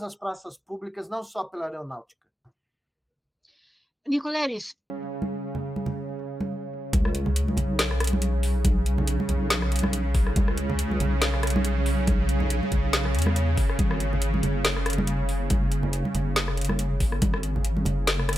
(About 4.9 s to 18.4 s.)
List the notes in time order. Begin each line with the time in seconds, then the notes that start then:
Already playing: C#3
5.22 high conga
5.55 low conga
5.76 high conga
5.86 low conga
6.41 high conga
6.93 C#2 C#3, kick, closed hi-hat, high conga
7.05 cross-stick
7.15 closed hi-hat
7.26 low conga
7.36 closed hi-hat
7.48 high conga
7.57 B1, closed hi-hat, low conga
7.79 snare, closed hi-hat
7.91 cross-stick
8.00 cross-stick, closed hi-hat
8.04 closed hi-hat
8.07 closed hi-hat
8.13 high conga
8.22 closed hi-hat
8.43 open hi-hat
8.65 kick, closed hi-hat, high conga
8.86 closed hi-hat
8.98 low conga
9.07 closed hi-hat
9.20 high conga
9.29 B1, closed hi-hat, low conga
9.50 snare, closed hi-hat
9.62 cross-stick
9.72 closed hi-hat
9.76 closed hi-hat
9.79 closed hi-hat
9.83 cross-stick, high conga
9.93 closed hi-hat
10.14 kick, open hi-hat
10.27 cross-stick
10.36 C#2, kick, closed hi-hat, high conga
10.48 cross-stick
10.58 closed hi-hat
10.70 low conga
10.79 closed hi-hat
10.91 high conga
11.00 B1, closed hi-hat, low conga
11.22 snare, closed hi-hat
11.34 cross-stick
11.43 cross-stick, closed hi-hat
11.47 closed hi-hat
11.50 closed hi-hat
11.56 high conga
11.65 closed hi-hat
11.86 open hi-hat
12.07 kick, closed hi-hat, high conga
12.29 closed hi-hat
12.40 low conga
12.50 closed hi-hat
12.63 high conga
12.72 B1, kick, closed hi-hat, low conga
12.93 snare, closed hi-hat
13.05 cross-stick
13.15 E2, closed hi-hat
13.19 closed hi-hat
13.22 closed hi-hat
13.26 cross-stick, high conga
13.36 closed hi-hat
13.57 kick, open hi-hat
13.69 cross-stick
13.79 G#1, kick, closed hi-hat, high conga
13.91 cross-stick
14.00 closed hi-hat
14.13 low conga
14.22 closed hi-hat
14.34 high conga
14.43 F#1, closed hi-hat, low conga
14.65 snare, closed hi-hat
14.76 cross-stick
14.86 cross-stick, closed hi-hat
14.90 closed hi-hat
14.93 closed hi-hat
14.98 high conga
15.07 closed hi-hat
15.29 open hi-hat
15.50 kick, closed hi-hat, high conga
15.72 closed hi-hat
15.83 low conga
15.93 closed hi-hat
16.05 high conga
16.15 F#1, closed hi-hat, low conga
16.36 snare, closed hi-hat
16.48 cross-stick
16.57 closed hi-hat
16.61 closed hi-hat
16.65 closed hi-hat
16.69 cross-stick, high conga
16.79 closed hi-hat
17.00 kick, open hi-hat
17.12 cross-stick
17.22 G#1, kick, closed hi-hat, high conga
17.34 cross-stick
17.43 closed hi-hat
17.56 low conga
17.65 closed hi-hat
17.77 high conga
17.85 F#1, closed hi-hat, low conga
18.07 snare, closed hi-hat
18.19 cross-stick
18.29 cross-stick, closed hi-hat
18.33 closed hi-hat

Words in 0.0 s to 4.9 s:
as praças públicas, não só pela aeronáutica. Nicoleles,